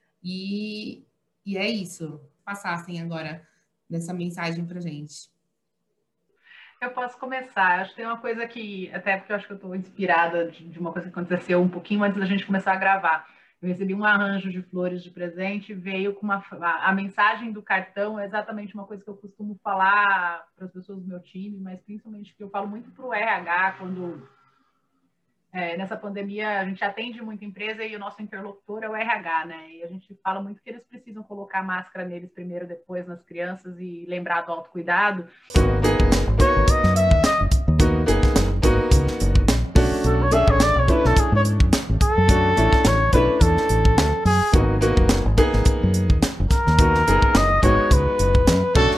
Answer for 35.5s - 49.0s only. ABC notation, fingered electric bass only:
X:1
M:4/4
L:1/16
Q:"Swing 16ths" 1/4=107
K:G#m
V:1 name="Fingered electric bass" clef=bass
G,,,3 F,,,2 G,,, z G,,, z F,,2 D,, z F,,, z D,,- | D,,2 F,,, z F,,,2 G,,, z C,, z F,,,2 A,,, z B,,, z | B,,,3 =A,,,2 B,,, z B,,, z G,,2 F,, z A,,, z F,,- | F,,2 =A,,, z A,,,2 B,,, z E,, z A,,,2 =D,, z F,, z |
G,,,3 F,,,2 G,,, z G,,, z F,,2 D,, z F,,, z D,,- | D,,2 F,,, z F,,,2 G,,, z C,, z F,,,2 F,, z B,,, z |]